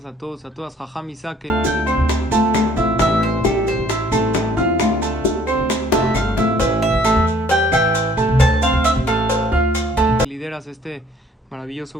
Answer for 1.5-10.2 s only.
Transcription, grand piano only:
Already playing: A3 A4 A5
1.86 C4 C5 C6
2.31 A3 A4 A5
2.77 E4 E5 E6
2.99 E3 E4 E5
3.44 G3 G4 G5
3.89 E4 E5 E6
4.12 A3 A4 A5
4.57 F4 F5 F6
5.02 A3 A4 A5
5.47 C4 C5 C6
5.92 A3 A4 A5
6.37 E4 E5 E6
6.60 E3 E4 E5
7.04 A3 A4 A5
7.49 G3 G4 G5
7.72 E3 E4 E5
8.17 A3 A4 A5
8.62 C4 C5 C6
9.07 A3 A4 A5
9.52 F4 F5 F6
9.97 A3 A4 A5
10.19 E3 E4 E5

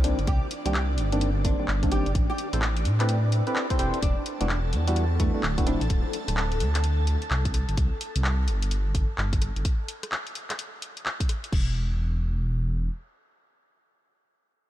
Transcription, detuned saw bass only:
Already playing: C2
0.19 G1
0.27 C2
0.66 C2
0.98 G1
1.68 G1
2.06 G1
2.15 A1
2.53 A1
2.85 A2
3.79 E1
4.03 E1
4.41 E1
4.73 E2
5.43 D1
5.81 A1
5.90 D1
6.28 D1
6.60 D2
7.31 C2
7.69 G1
7.77 C2
8.16 C2
8.48 G1
9.18 G1
9.56 G1
11.53 E1

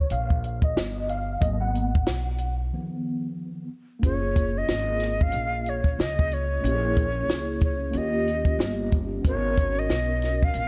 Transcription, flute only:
4.04 C#5
4.58 D#5
5.22 F5
5.69 C#5
6.00 D#5
6.33 C#5
7.64 C#5
7.97 D#5
9.27 C#5
9.79 D#5
10.44 F5

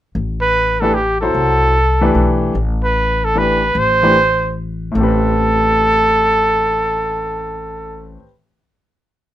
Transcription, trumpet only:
0.41 B4
0.81 A4
0.94 G4
1.21 A4
2.84 B4
3.24 A4
3.38 B4
3.78 C5
4.97 A4

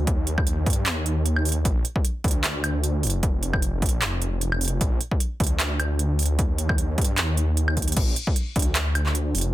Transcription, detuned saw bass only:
0.07 D#2
0.66 G2
0.86 D#2
1.65 A#1
2.24 D2
3.03 F1
3.82 A#1
4.02 F1
4.81 A#1
5.40 D2
6.39 D#2
6.98 G2
7.18 D#2
7.97 A#1
8.56 D2
9.35 F1

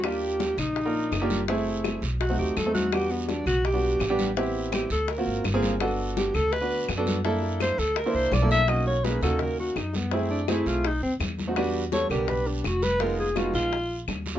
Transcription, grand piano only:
0.04 A#3 D4 F4 G4
0.85 A#3 D4 F4 A#4
1.21 A#3 D4 F4 G4
1.49 A3 C4 E4 G#4
2.29 A3 C4 D#4 F#4
2.66 A3 C4 D#4 A4
2.93 G3 B3 D4 F#4
3.74 G3 B3 D4 F#4
4.10 G3 B3 D4 G4
4.37 B3 C4 E4 G4
5.18 A#3 C4 F4 F#4
5.54 A#3 C4 F4 G#4
5.81 B3 D4 F#4 A4
6.61 B3 D4 F#4 B4
6.98 B3 D4 F#4 A4
7.25 A#3 D4 E4 A4
8.06 A#3 D4 E4 C5
8.42 A#3 D4 E4 A4
8.69 A#3 C#4 D#4 F#4
9.04 A#3 C#4 D#4 G#4
9.22 A#3 C#4 D#4 F#4
10.13 A3 C4 E4 G#4
10.49 A3 C4 E4 G#4
11.47 A3 C4 D#4 F#4
11.57 G3 B3 D4 F#4
11.93 G3 B3 D4 A4
12.11 G3 B3 D4 G4
13.01 G#3 B3 D#4 F4
13.36 G#3 B3 D#4 F4
14.35 F#3 G#3 D4 F4

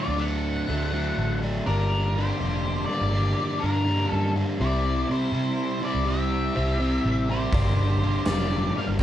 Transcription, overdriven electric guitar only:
Already playing: D3 F#3 A3 D4
0.17 D3 F#3 A3 D4
0.69 D3 F#3 A3 D4
0.93 D3 F#3 A3 D4
1.42 D3 F#3 A3 D4
1.65 G2 D3 G3 A#3 D4
2.16 G2 D3 G3 A#3 D4
2.38 G2 D3 G3 A#3 D4
2.88 G2 D3 G3 A#3 D4
3.12 G2 D3 G3 A#3 D4
3.62 G2 D3 G3 A#3 D4
3.85 G2 D3 G3 A#3 D4
4.35 G2 D3 G3 A#3 D4
4.59 C3 G3 C4 E4
5.08 C3 G3 C4 E4
5.32 C3 G3 C4 E4
5.82 C3 G3 C4 E4
6.05 C3 G3 C4 E4
6.54 C3 G3 C4 E4
6.79 C3 G3 C4 E4
7.29 C3 G3 C4 E4
7.52 G2 D3 G3 A#3 D4
8.02 G2 D3 G3 A#3 D4
8.26 G2 D3 G3 A#3 D4
8.76 G2 D3 G3 A#3 D4

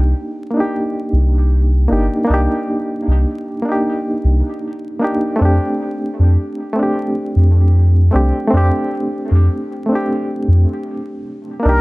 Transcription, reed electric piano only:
Already playing: A#3 D4 D#4 G4
0.50 A#3 D4
0.57 D#4 G4
1.88 A#3 D4 D#4
1.93 G4
2.24 A#3 D4
2.31 D#4 G4
3.62 A#3 D4
3.69 D#4 G4
5.00 A#3 D4 D#4
5.04 G4
5.36 A3 C4
5.42 D4 G4
6.73 A3 C4
6.79 D4 G4
8.11 A3 C4 D4
8.16 G4
8.47 A3 C4
8.54 D4 G4
9.86 A3 C4
9.92 D4 G4
11.60 A#3 D4
11.66 D#4 G4

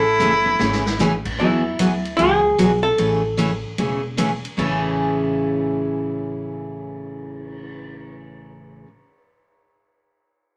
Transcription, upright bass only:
Already playing: A1
0.20 F#1
0.59 G#1
0.99 A1
1.40 E2
1.79 D2
2.19 C#2
2.59 B1
2.99 A1
3.78 E1
4.58 A1

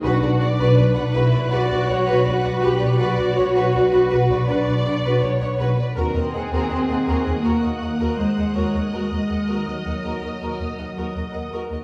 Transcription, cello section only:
0.04 D4
1.14 E4
1.52 F#4
2.63 G4
3.00 F#4
4.47 D4
5.96 C4
7.44 A#3
8.18 G#3
8.92 G#3
9.66 F#3

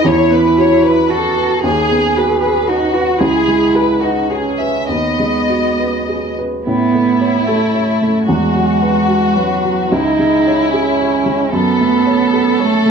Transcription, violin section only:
0.06 C#5
0.32 B4
0.58 C#5
0.85 B4
1.10 A4
1.62 G#4
2.16 B4
2.42 B4
2.68 F#4
3.20 G#4
3.75 B4
4.02 F#4
4.32 G#4
4.59 E5
4.89 D#5
6.66 E4
8.28 F#4
9.91 E4
11.53 A4

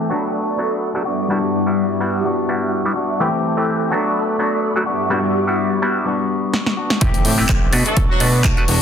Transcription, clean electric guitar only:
Already playing: E3 A3 C4
0.09 D4 F#4
0.13 A3
1.05 B3 D4 F#4
1.28 G3 B3 D4
1.32 F#4
2.24 G3 B3 D4 F#4
2.96 B3 D4 F#4
3.20 E3 A3 C4 G4
3.91 D4 F#4
3.95 A3
4.86 B3 D4 F#4
5.10 G3 B3 D4
5.14 F#4
6.05 G3 B3 D4 F#4
6.77 B3 D4 F#4
7.01 E3 A3 C4 G4
7.25 E3 A3 C4 G4
7.38 A3 C4 G4
7.49 E3 A3 C4 G4
7.72 A3 D4 F#4
7.85 D4 F#4
8.09 D4 F#4
8.20 A3 D4 F#4
8.33 D4 F#4
8.44 A3 D4 F#4
8.57 D4 F#4
8.68 G3 B3 D4 F#4

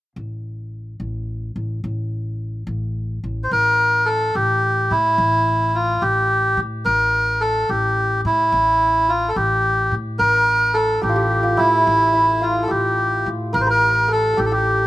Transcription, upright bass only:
0.16 A1
1.00 A1
1.56 A1
1.84 A1
2.67 A1
3.24 A1
3.51 A1
4.35 A1
4.91 A2
5.18 A1
6.02 A1
6.57 A2
6.86 A1
7.69 A1
8.25 A2
8.52 A1
9.36 A1
9.92 A2
10.19 A1
11.03 A1
11.59 A2
11.87 A1
12.71 A1
13.26 A2
13.54 A1
14.38 A1

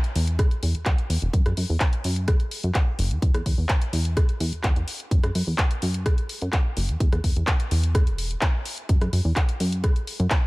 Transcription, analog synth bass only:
0.16 E2
0.63 E2
0.75 E2
0.86 E2
1.10 E2
1.22 E1
1.34 F#2
1.46 F#2
1.57 F#2
1.70 E2
2.05 F#2
2.64 F#2
2.99 F#1
3.11 E2
3.22 E2
3.34 E2
3.46 E2
3.58 E2
3.93 E2
4.40 E2
4.53 E2
4.64 E2
4.76 E2
5.11 F#2
5.24 F#2
5.35 F#2
5.47 E2
5.82 F#2
6.42 F#2
6.77 F#1
6.89 E2
7.00 E2
7.12 E2
7.24 E2
7.36 E2
7.71 E2
8.07 E1
8.89 F#2
9.01 F#2
9.13 F#2
9.25 E2
9.60 F#2
10.20 F#2

